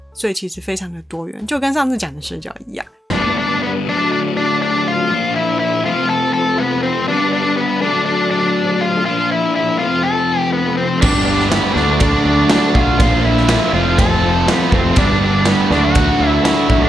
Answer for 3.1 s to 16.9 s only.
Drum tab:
CC |----------------|----------------|----------------|----------------|
RD |----------------|----------------|----------------|----------------|
SD |----------------|----------------|----------------|----------------|
BD |----------------|----------------|----------------|----------------|

CC |x---------------|----------------|----------------|
RD |----b---b---b---|b---b---b---b---|b---b---b---b---|
SD |---oo-o-----o---|---oo-------o---|----o-o-----o---|
BD |o-------o-----o-|o-------o-----o-|o-------o-----o-|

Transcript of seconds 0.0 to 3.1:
所以其实非常的多元，就跟上次讲的水饺一样。